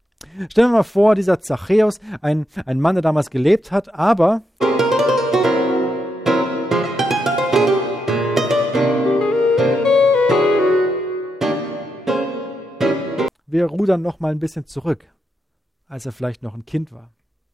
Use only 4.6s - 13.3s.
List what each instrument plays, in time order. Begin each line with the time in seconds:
4.61 hollow-body jazz guitar G#3 C4 G4 A#4
4.79 hollow-body jazz guitar A#4
4.92 hollow-body jazz guitar C5
4.99 hollow-body jazz guitar D5
5.08 hollow-body jazz guitar C5
5.17 hollow-body jazz guitar A#4
5.33 hollow-body jazz guitar F#4
5.43 hollow-body jazz guitar F#3 C4 E4 A#4
6.26 hollow-body jazz guitar F#3 C4 E4 A#4
6.71 hollow-body jazz guitar F3 G#3
6.84 hollow-body jazz guitar D#5
6.99 hollow-body jazz guitar G5
7.11 hollow-body jazz guitar G#5
7.26 hollow-body jazz guitar F5
7.38 hollow-body jazz guitar C5
7.52 hollow-body jazz guitar A#2 G#3 D4 G4 G#4
7.67 hollow-body jazz guitar G4
8.08 hollow-body jazz guitar A#2 G#3
8.37 hollow-body jazz guitar D#5
8.51 hollow-body jazz guitar D5
8.73 hollow-body jazz guitar C3 D#3 A#3 D4
9.05 alto saxophone G4
9.21 alto saxophone G#4
9.32 alto saxophone A#4
9.58 hollow-body jazz guitar C3 D#3 A#3 D4, alto saxophone C5
9.74 alto saxophone A#4
9.85 alto saxophone C#5
10.14 alto saxophone B4
10.29 hollow-body jazz guitar E3 G#3 D4 F#4, alto saxophone G#4
10.59 alto saxophone F#4
11.41 hollow-body jazz guitar D#3 A#3 D4 G4
12.07 hollow-body jazz guitar A#3 C#4 G#4 C5
12.81 hollow-body jazz guitar D#3 G3 C#4 E4
13.18 hollow-body jazz guitar G#3 C4 G4 A#4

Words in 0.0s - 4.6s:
Stellen wir mal vor, dieser Zachäus, ein, ein Mann, der damals gelebt hat, aber